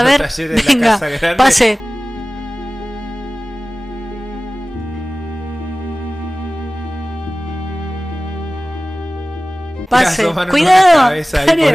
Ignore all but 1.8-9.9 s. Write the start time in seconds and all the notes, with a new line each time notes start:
Already playing: F1 F2 A#3 C4 F4 G#4
1.93 F4
2.13 F2 G#3
2.36 C4
2.57 F4
2.80 G#4
3.01 C4
3.23 F4
3.43 G#3
3.66 C4
3.89 F4
4.11 G#4
4.33 C4
4.53 F4
4.74 D#2 A#3 G4
4.96 D#4
5.17 G4
5.40 A#4
5.60 D#4
5.80 G4
6.22 D#4
6.42 G4
6.62 A#4
6.84 D#4
7.06 G4
7.26 D#2 G3
7.47 D#4
7.69 G4
7.90 A#4
8.11 D#4
8.32 G4
8.52 D#3
8.75 D#4
8.94 G4
9.15 A#4
9.36 D#4
9.57 G4
9.78 G#1 G#2 G#3 C5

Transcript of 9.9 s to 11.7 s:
pase. Cuidado, ahí por